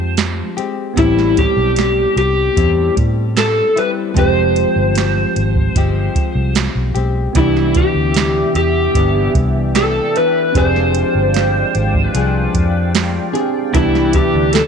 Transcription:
0.00 0.41 F2 medium
0.00 0.56 F3 medium
0.00 0.57 G#3 medium
0.00 0.91 G#3 medium
0.00 0.58 C4 medium
0.00 0.92 C4 medium
0.00 0.93 F4 medium
0.00 0.56 G4 medium
0.00 0.94 G4 medium
0.00 0.15 C5 medium
0.17 snare loud
0.17 closed hi-hat medium
0.57 0.98 G#3 soft
0.57 0.98 C4 medium
0.57 0.97 G4 medium
0.57 closed hi-hat medium
0.94 1.45 A1 loud
0.94 2.54 A2 medium
0.94 2.56 G3 medium
0.94 4.11 B3 medium
0.94 4.11 C4 soft
0.94 4.12 E4 medium
0.94 kick loud
0.94 closed hi-hat medium
0.98 2.57 C4 medium
0.98 1.39 E4 medium
0.98 2.57 E4 medium
0.98 4.13 G4 medium
1.19 snare soft
1.37 2.17 G4 medium
1.37 kick medium
1.37 closed hi-hat medium
1.57 2.04 B1 medium
1.76 snare loud
1.76 closed hi-hat medium
2.16 2.48 C2 medium
2.16 2.93 G4 medium
2.16 closed hi-hat medium
2.56 2.89 E2 medium
2.56 3.76 A2 medium
2.56 3.78 G3 medium
2.56 3.76 C4 medium
2.56 3.75 E4 medium
2.56 kick loud
2.56 closed hi-hat medium
2.96 3.60 A2 medium
2.96 kick loud
2.96 closed hi-hat medium
3.37 3.78 A4 medium
3.37 snare loud
3.37 closed hi-hat medium
3.76 4.14 G3 soft
3.76 4.15 C4 soft
3.76 4.16 E4 medium
3.76 3.89 B4 medium
3.76 closed hi-hat medium
4.14 4.64 F1 medium
4.14 5.75 F3 medium
4.14 7.30 G#3 medium
4.14 5.75 G#3 medium
4.14 7.31 C4 medium
4.14 5.77 C4 medium
4.14 7.32 F4 medium
4.14 kick loud
4.14 closed hi-hat medium
4.18 5.77 G4 medium
4.18 7.33 G4 medium
4.18 6.53 C5 medium
4.56 closed hi-hat medium
4.76 5.24 G1 medium
4.95 snare medium
4.95 closed hi-hat medium
5.36 5.68 G#1 medium
5.36 closed hi-hat medium
5.56 kick medium
5.76 6.08 G1 medium
5.76 6.95 F3 medium
5.76 6.96 G#3 medium
5.76 6.96 C4 medium
5.76 6.94 G4 medium
5.76 kick loud
5.76 closed hi-hat medium
6.15 muted fingered electric bass stroke soft
6.15 kick medium
6.15 closed hi-hat medium
6.35 6.67 C2 medium
6.55 snare loud
6.55 closed hi-hat medium
6.75 6.91 B1 medium
6.95 7.27 B1 medium
6.95 7.36 G#3 soft
6.95 7.36 C4 medium
6.95 7.35 G4 medium
6.95 closed hi-hat medium
7.33 7.83 C2 loud
7.33 8.94 C3 medium
7.33 8.95 E3 medium
7.33 10.50 B3 medium
7.33 10.51 B3 medium
7.33 10.50 D4 medium
7.33 10.51 E4 medium
7.33 7.77 E4 medium
7.33 14.67 D5 medium
7.33 10.51 E5 medium
7.33 14.67 G5 medium
7.33 kick loud
7.33 closed hi-hat medium
7.38 8.95 B3 medium
7.38 8.97 D4 medium
7.38 10.52 G4 medium
7.57 snare soft
7.75 8.52 G4 loud
7.75 kick loud
7.75 closed hi-hat medium
7.94 8.43 D2 medium
8.14 snare loud
8.14 closed hi-hat medium
8.55 8.87 E2 medium
8.55 9.32 G4 medium
8.55 closed hi-hat medium
8.95 9.27 G1 medium
8.95 10.15 C3 medium
8.95 10.15 E3 medium
8.95 10.15 B3 medium
8.95 10.15 D4 medium
8.95 kick loud
8.95 closed hi-hat medium
9.35 9.99 C2 medium
9.35 kick loud
9.35 closed hi-hat medium
9.75 10.17 A4 medium
9.75 snare loud
9.75 closed hi-hat medium
10.15 10.54 E3 soft
10.15 10.56 B3 soft
10.15 10.55 D4 medium
10.15 10.57 B4 medium
10.15 closed hi-hat medium
10.52 11.03 F1 loud
10.52 12.13 F3 medium
10.52 13.71 G#3 medium
10.52 13.29 C4 medium
10.52 12.15 C4 medium
10.52 13.30 D4 medium
10.52 13.31 G4 medium
10.52 13.71 F5 medium
10.52 kick loud
10.52 closed hi-hat medium
10.57 12.16 D4 medium
10.57 13.31 G#4 medium
10.57 12.15 G#4 medium
10.57 12.05 C5 medium
10.76 snare soft
10.95 closed hi-hat medium
11.15 11.63 G1 medium
11.34 snare loud
11.34 closed hi-hat medium
11.75 12.07 G#1 medium
11.75 closed hi-hat medium
11.94 kick medium
12.05 12.92 B4 medium
12.14 12.46 C2 medium
12.14 13.34 F3 medium
12.14 13.36 C4 medium
12.14 13.35 D4 medium
12.14 13.32 G#4 medium
12.14 closed hi-hat medium
12.54 13.18 F2 medium
12.54 kick medium
12.54 closed hi-hat medium
12.95 snare loud
12.95 closed hi-hat medium
13.33 13.73 C4 medium
13.33 13.75 C4 medium
13.33 13.73 D4 soft
13.33 13.75 D4 medium
13.33 13.74 G4 soft
13.33 13.74 G#4 medium
13.33 13.75 G#4 medium
13.33 closed hi-hat medium
13.72 14.22 C2 medium
13.72 14.67 C3 medium
13.72 14.67 E3 medium
13.72 14.67 B3 medium
13.72 14.67 D4 medium
13.72 14.16 E4 medium
13.72 14.67 E4 medium
13.72 14.67 B4 medium
13.72 14.67 E5 medium
13.72 kick loud
13.72 closed hi-hat medium
13.76 14.67 D4 medium
13.76 14.67 G4 medium
13.95 snare soft
14.13 14.51 G4 medium
14.13 kick medium
14.13 closed hi-hat medium
14.34 14.67 D2 medium
14.53 14.67 A4 loud
14.53 snare loud
14.53 closed hi-hat medium

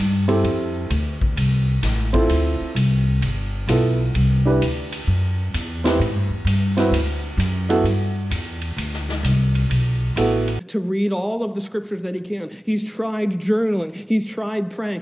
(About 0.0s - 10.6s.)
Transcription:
0.00 0.42 G2 medium
0.28 0.87 C4 medium
0.28 0.87 E4 medium
0.28 0.87 G4 medium
0.28 0.87 A4 medium
0.28 ride soft
0.44 0.89 F2 medium
0.44 ride soft
0.90 1.35 D2 medium
0.90 hi-hat pedal soft
0.90 ride medium
1.21 kick soft
1.36 1.81 C2 medium
1.36 ride medium
1.83 2.28 A1 medium
1.83 snare soft
1.83 hi-hat pedal medium
1.83 ride medium
2.13 2.72 C4 medium
2.13 2.73 E4 medium
2.13 2.73 F4 medium
2.13 2.73 A4 medium
2.13 kick soft
2.13 ride soft
2.29 2.58 D2 medium
2.29 ride medium
2.61 muted upright bass stroke soft
2.75 3.20 C2 medium
2.75 hi-hat pedal medium
2.75 ride medium
3.21 3.67 G1 medium
3.21 ride medium
3.67 4.13 B1 medium
3.67 3.96 B3 medium
3.67 3.97 E4 medium
3.67 3.96 F4 medium
3.67 3.97 A4 medium
3.67 hi-hat pedal medium
3.67 ride medium
4.14 4.60 C2 medium
4.14 ride medium
4.45 4.60 D4 medium
4.45 4.60 E4 medium
4.45 4.60 G4 medium
4.45 4.60 B4 medium
4.61 5.06 D2 medium
4.61 hi-hat pedal medium
4.61 ride medium
4.92 ride medium
5.07 5.52 F#2 medium
5.54 5.99 E2 medium
5.54 hi-hat pedal medium
5.54 ride medium
5.84 5.98 C4 medium
5.84 5.99 E4 medium
5.84 5.99 G4 medium
5.84 5.99 B4 medium
5.84 snare medium
5.84 ride soft
6.00 6.14 A2 medium
6.00 ride soft
6.14 6.29 G2 medium
6.29 6.44 E2 medium
6.45 6.90 G2 medium
6.45 hi-hat pedal medium
6.45 ride medium
6.77 6.91 C4 medium
6.77 6.91 E4 medium
6.77 6.91 F#4 medium
6.77 6.92 B4 medium
6.77 snare soft
6.77 ride soft
6.91 7.37 D2 medium
6.91 ride medium
7.37 7.83 F#2 medium
7.37 hi-hat pedal medium
7.37 ride medium
7.69 7.83 B3 medium
7.69 7.84 E4 medium
7.69 7.84 F#4 medium
7.69 7.84 A4 medium
7.69 ride soft
7.83 8.29 G2 medium
7.83 ride medium
8.31 8.76 E2 medium
8.31 hi-hat pedal medium
8.31 ride medium
8.61 ride soft
8.76 9.22 D2 medium
8.76 ride medium
8.94 snare soft
9.09 snare soft
9.23 9.68 C2 medium
9.23 hi-hat pedal medium
9.23 ride medium
9.55 ride soft
9.70 10.15 B1 medium
9.70 ride medium
10.16 10.59 A1 medium
10.16 10.44 B3 medium
10.16 10.44 E4 medium
10.16 10.45 F#4 medium
10.16 10.45 A4 medium
10.16 hi-hat pedal medium
10.16 ride medium
10.48 ride soft

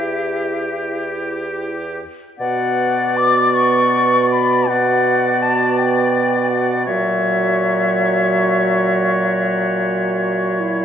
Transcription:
0.00 2.01 E2 soft
0.00 2.06 E4 soft
0.00 1.73 G4 soft
0.00 2.01 G4 soft
0.00 1.10 E5 soft
2.38 6.90 B2 soft
2.38 4.63 B3 soft
2.38 4.63 F#4 soft
2.38 4.63 D5 soft
2.38 3.18 F#5 medium
3.17 3.56 D6 medium
3.55 4.30 C#6 medium
4.31 4.70 B5 medium
4.68 6.85 B3 medium
4.68 6.85 F#4 soft
4.68 6.85 D5 medium
4.68 5.44 F#5 medium
5.42 5.80 A5 medium
5.79 6.52 G5 medium
6.51 6.85 F#5 medium
6.86 10.85 A#2 medium
6.86 10.85 F#3 medium
6.86 10.61 F#4 medium
6.86 10.85 C#5 soft
6.86 10.85 E5 medium
10.60 10.85 E4 medium

